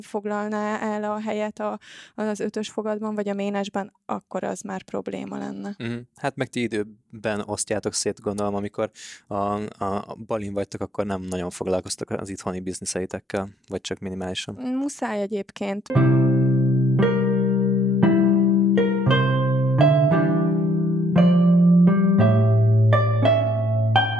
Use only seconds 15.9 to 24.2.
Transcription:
15.90 17.00 C5 medium
15.95 19.05 C3 medium
15.95 16.98 G3 soft
15.95 18.03 E4 soft
16.99 18.01 G3 medium
16.99 18.05 A#4 medium
18.03 19.78 G3 medium
18.03 20.07 E4 medium
18.78 19.09 A#4 medium
19.06 19.78 C3 medium
19.11 19.80 C5 medium
19.78 20.11 D3 medium
19.78 21.16 E5 medium
20.11 21.15 E3 medium
20.11 21.86 G3 soft
20.11 22.16 D4 soft
20.11 22.16 G4 soft
21.16 21.87 F3 medium
21.16 22.20 D5 medium
21.87 22.19 G3 medium
22.18 24.20 A2 medium
22.18 24.20 G4 soft
22.18 23.24 E5 soft
22.93 23.24 D5 medium
23.23 24.20 C#4 medium
23.23 23.95 E5 medium
23.96 24.20 G5 medium

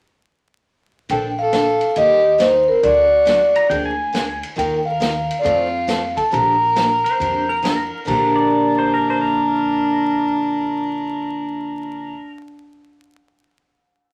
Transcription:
1.09 1.79 A#1 medium
1.09 1.31 D3 medium
1.09 1.31 F3 medium
1.09 1.32 A#3 medium
1.09 1.31 D4 medium
1.09 1.32 A4 medium
1.09 1.23 A4 medium
1.09 1.23 G5 medium
1.09 ride medium
1.39 1.93 A4 medium
1.39 1.98 F5 loud
1.52 1.64 D3 medium
1.52 1.64 F3 medium
1.52 1.65 A#3 medium
1.52 1.65 D4 medium
1.52 1.65 A4 medium
1.52 snare medium
1.52 hi-hat pedal soft
1.52 ride medium
1.81 ride soft
1.96 2.66 D#2 medium
1.96 2.18 D#3 medium
1.96 2.18 G3 medium
1.96 2.18 A#3 medium
1.96 2.18 D#4 medium
1.96 2.19 G4 medium
1.96 2.38 G4 medium
1.96 2.41 D#5 medium
1.96 ride medium
2.38 2.50 D#3 medium
2.38 2.51 G3 medium
2.38 2.51 A#3 medium
2.38 2.51 D#4 medium
2.38 2.66 D#4 medium
2.38 2.51 G4 medium
2.38 2.65 C5 medium
2.38 snare medium
2.38 hi-hat pedal medium
2.38 ride medium
2.68 2.83 C4 medium
2.68 2.84 A#4 medium
2.83 3.53 D2 medium
2.83 3.05 D3 medium
2.83 3.05 F#3 medium
2.83 3.05 A3 medium
2.83 3.05 D4 medium
2.83 3.05 F#4 medium
2.83 3.67 F#4 medium
2.83 3.66 D5 medium
2.83 ride medium
3.25 3.38 D3 medium
3.25 3.38 F#3 medium
3.25 3.38 A3 medium
3.25 3.38 D4 medium
3.25 3.39 F#4 medium
3.25 snare medium
3.25 hi-hat pedal medium
3.25 ride medium
3.55 3.69 A#5 medium
3.55 ride soft
3.70 4.40 D2 medium
3.70 3.92 D3 medium
3.70 3.92 F3 medium
3.70 3.93 A#3 medium
3.70 3.93 D4 medium
3.70 3.93 G#4 medium
3.70 3.84 G5 medium
3.70 ride medium
3.86 4.48 G#5 loud
4.13 4.25 D3 medium
4.13 4.25 F3 medium
4.13 4.25 A#3 medium
4.13 4.25 D4 medium
4.13 4.26 G#4 medium
4.13 snare medium
4.13 hi-hat pedal medium
4.13 ride medium
4.43 ride soft
4.56 5.27 D#2 medium
4.56 4.79 D#3 medium
4.56 4.79 A#3 medium
4.56 4.79 D#4 medium
4.56 4.79 F4 medium
4.56 4.79 A#4 medium
4.56 4.71 A#4 medium
4.56 4.71 G5 medium
4.56 ride medium
4.85 5.36 A#4 medium
4.85 5.36 F5 medium
5.00 5.12 D#3 medium
5.00 5.12 A#3 medium
5.00 5.13 D#4 medium
5.00 5.13 F4 medium
5.00 5.13 A#4 medium
5.00 snare medium
5.00 hi-hat pedal medium
5.00 ride medium
5.31 ride medium
5.39 5.43 F4 medium
5.39 5.44 D5 medium
5.43 6.15 F2 medium
5.43 5.66 F3 medium
5.43 5.66 A3 medium
5.43 5.67 C4 medium
5.43 6.13 F4 medium
5.43 5.67 F4 medium
5.43 5.67 A4 medium
5.43 6.13 F5 medium
5.43 ride medium
5.87 6.00 F3 medium
5.87 6.00 A3 medium
5.87 6.00 C4 medium
5.87 6.00 F4 medium
5.87 6.00 A4 medium
5.87 snare medium
5.87 hi-hat pedal medium
5.87 ride medium
6.16 6.23 A4 medium
6.16 6.24 A5 loud
6.16 kick soft
6.16 ride soft
6.31 7.03 A#1 medium
6.31 6.54 D3 medium
6.31 6.54 F3 medium
6.31 6.54 A#3 medium
6.31 6.54 D4 medium
6.31 6.55 G4 medium
6.31 7.87 A#4 medium
6.31 7.88 A#5 medium
6.31 ride soft
6.76 6.88 D3 medium
6.76 6.88 F3 medium
6.76 6.88 A#3 medium
6.76 6.88 D4 medium
6.76 6.88 G4 medium
6.76 snare medium
6.76 hi-hat pedal soft
6.76 ride medium
7.04 7.47 C5 medium
7.04 ride soft
7.20 7.90 F2 medium
7.20 7.42 D3 medium
7.20 7.42 F3 medium
7.20 7.42 A#3 medium
7.20 7.42 D4 medium
7.20 7.43 G4 medium
7.20 ride soft
7.49 7.63 A#4 medium
7.62 7.75 D3 medium
7.62 7.75 F3 medium
7.62 7.75 A#3 medium
7.62 7.75 D4 medium
7.62 7.75 G4 medium
7.62 7.99 A#4 medium
7.62 snare medium
7.62 hi-hat pedal medium
7.62 ride medium
8.05 12.13 A#1 medium
8.05 12.14 A#2 medium
8.05 12.15 D3 medium
8.05 12.16 F3 medium
8.05 12.17 A#3 medium
8.05 12.11 D4 medium
8.05 12.17 D4 medium
8.05 12.18 G4 medium
8.05 12.12 A#5 medium
8.05 kick medium
8.05 crash medium
8.36 8.78 D5 medium
8.79 8.93 C5 medium
8.94 9.08 A#4 medium
9.10 9.21 C5 medium
9.21 12.31 A#4 medium

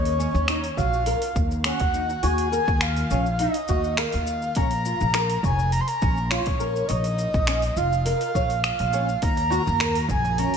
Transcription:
0.00 0.25 D#2 medium
0.00 0.79 C#5 loud
0.05 open hi-hat soft
0.19 0.33 C#4 medium
0.19 shaker medium
0.34 0.69 D#2 loud
0.34 shaker soft
0.48 0.63 D#4 medium
0.48 finger snap loud
0.48 open hi-hat medium
0.48 shaker soft
0.64 open hi-hat soft
0.64 shaker soft
0.77 1.12 A#1 loud
0.77 1.05 F#4 medium
0.77 1.36 F5 loud
0.77 kick medium
0.77 mid tom medium
0.77 shaker medium
0.93 shaker soft
1.06 1.21 A#4 medium
1.06 open hi-hat medium
1.06 shaker soft
1.22 open hi-hat soft
1.36 1.70 D#2 loud
1.36 kick loud
1.36 shaker medium
1.51 shaker soft
1.64 1.79 C#4 medium
1.64 2.25 F#5 medium
1.64 finger snap loud
1.64 open hi-hat medium
1.64 shaker soft
1.80 2.14 D#2 medium
1.80 kick loud
1.80 open hi-hat soft
1.94 2.09 D#4 medium
1.94 shaker medium
2.10 shaker soft
2.23 2.58 D#2 medium
2.23 2.51 F#4 medium
2.23 2.84 G#5 loud
2.23 open hi-hat medium
2.23 shaker soft
2.38 open hi-hat soft
2.52 2.67 A#4 medium
2.52 shaker medium
2.68 3.02 D#2 loud
2.68 kick loud
2.68 shaker soft
2.81 3.42 F5 loud
2.81 finger snap loud
2.81 open hi-hat medium
2.81 shaker soft
2.96 open hi-hat soft
2.96 shaker soft
3.10 3.45 A#1 loud
3.10 3.25 C#4 medium
3.10 shaker medium
3.26 shaker soft
3.39 3.54 D#4 medium
3.39 4.00 D#5 medium
3.39 open hi-hat medium
3.39 shaker soft
3.54 open hi-hat soft
3.68 4.04 D#2 loud
3.68 3.96 F#4 medium
3.68 kick medium
3.68 shaker medium
3.84 shaker soft
3.97 4.12 A#4 medium
3.97 4.58 F5 loud
3.97 finger snap loud
3.97 open hi-hat medium
3.97 shaker soft
4.12 4.48 D#2 medium
4.12 open hi-hat soft
4.27 shaker medium
4.42 shaker soft
4.55 4.91 A#1 loud
4.55 4.71 C#4 medium
4.55 5.43 A#5 loud
4.55 kick loud
4.55 open hi-hat medium
4.55 shaker soft
4.71 open hi-hat soft
4.85 5.00 F4 medium
4.85 shaker medium
5.01 5.35 A#1 loud
5.01 shaker soft
5.14 5.42 A#4 medium
5.14 finger snap loud
5.14 open hi-hat medium
5.14 shaker soft
5.29 open hi-hat soft
5.29 shaker soft
5.43 5.78 F1 medium
5.43 5.58 C#5 medium
5.43 5.71 G#5 medium
5.43 kick medium
5.43 mid tom medium
5.43 shaker medium
5.59 shaker soft
5.72 5.82 A#5 loud
5.72 open hi-hat medium
5.72 shaker soft
5.81 5.89 C6 medium
5.88 6.30 A#5 loud
5.88 open hi-hat soft
6.01 6.37 A#1 loud
6.01 6.16 C#4 medium
6.01 kick loud
6.01 shaker medium
6.17 shaker soft
6.31 6.45 F4 medium
6.31 6.90 C#5 medium
6.31 finger snap loud
6.31 open hi-hat medium
6.31 shaker soft
6.46 6.81 A#1 medium
6.46 kick loud
6.46 open hi-hat soft
6.60 6.88 A#4 medium
6.60 shaker medium
6.76 shaker soft
6.88 7.24 A#1 loud
6.88 7.03 C#5 medium
6.88 7.79 D#5 loud
6.88 open hi-hat medium
6.88 shaker soft
7.04 open hi-hat soft
7.04 shaker soft
7.18 shaker medium
7.34 7.68 A#1 loud
7.34 kick loud
7.34 shaker soft
7.47 7.62 C#4 medium
7.47 finger snap loud
7.47 open hi-hat medium
7.47 shaker soft
7.62 open hi-hat soft
7.62 shaker soft
7.76 8.11 F1 medium
7.76 7.91 F4 medium
7.76 8.05 F5 loud
7.76 shaker medium
7.93 shaker soft
8.05 8.33 A#4 medium
8.05 8.60 F5 loud
8.05 open hi-hat medium
8.05 shaker soft
8.21 open hi-hat soft
8.35 8.70 A#1 medium
8.35 8.49 C#5 medium
8.35 kick medium
8.35 shaker medium
8.50 open hi-hat soft
8.50 shaker soft
8.64 9.18 F5 loud
8.64 finger snap loud
8.64 open hi-hat medium
8.64 shaker soft
8.79 9.14 A#1 medium
8.79 open hi-hat soft
8.93 9.08 C#4 medium
8.93 shaker medium
9.09 shaker soft
9.22 9.57 D#2 loud
9.22 10.57 D#3 medium
9.22 10.57 A#3 medium
9.22 9.37 D#4 medium
9.22 10.57 F#4 medium
9.22 10.57 F5 medium
9.22 10.06 A#5 loud
9.22 kick loud
9.22 open hi-hat medium
9.22 shaker soft
9.37 open hi-hat soft
9.37 darbuka ka medium
9.50 9.60 F#4 loud
9.50 darbuka tek medium
9.50 shaker medium
9.66 10.01 D#2 medium
9.66 darbuka ka soft
9.66 darbuka dum medium
9.66 shaker soft
9.80 9.95 A#4 medium
9.80 finger snap loud
9.80 open hi-hat medium
9.80 shaker soft
9.95 open hi-hat soft
9.95 shaker soft
10.09 10.44 A#1 medium
10.09 10.40 G#5 loud
10.09 kick medium
10.09 mid tom medium
10.09 darbuka dum medium
10.09 shaker medium
10.25 darbuka ka medium
10.25 shaker soft
10.38 10.53 C#4 medium
10.38 10.57 A#5 loud
10.38 open hi-hat medium
10.38 shaker soft

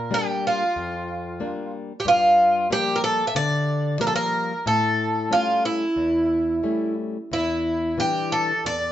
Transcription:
0.00 0.10 A#2 medium
0.00 0.15 A#4 medium
0.11 0.63 G3 soft
0.11 0.63 A#3 soft
0.11 0.64 D4 soft
0.11 0.46 G4 medium
0.47 1.71 F4 medium
0.76 1.39 F2 medium
1.40 1.92 G3 soft
1.40 1.92 A#3 soft
1.40 1.92 D4 soft
2.00 2.06 G4 medium
2.05 2.67 G2 medium
2.05 2.67 F4 medium
2.70 3.22 F3 soft
2.70 3.22 G3 soft
2.70 3.22 A#3 soft
2.70 2.97 G4 medium
2.96 3.02 A#4 medium
3.04 3.27 A4 medium
3.27 3.34 E5 medium
3.35 3.98 D3 medium
3.35 4.01 D5 medium
3.99 4.52 F3 soft
3.99 4.52 G3 soft
3.99 4.52 A#3 soft
3.99 4.06 A#4 medium
4.07 4.13 A4 medium
4.16 4.67 A#4 medium
4.66 5.29 A2 medium
4.66 5.34 A4 medium
5.30 5.83 G3 soft
5.30 5.84 A3 soft
5.30 5.84 C#4 soft
5.30 5.65 F4 medium
5.65 6.93 E4 medium
5.96 6.61 E2 medium
6.63 7.17 G3 soft
6.63 7.17 A3 soft
6.63 7.17 C#4 soft
7.32 7.96 E2 medium
7.32 7.99 E4 medium
7.98 8.51 E3 soft
7.98 8.51 G3 soft
7.98 8.51 D4 soft
7.98 8.33 G4 medium
8.32 8.66 A4 medium
8.65 8.91 E2 medium
8.65 8.91 D5 medium

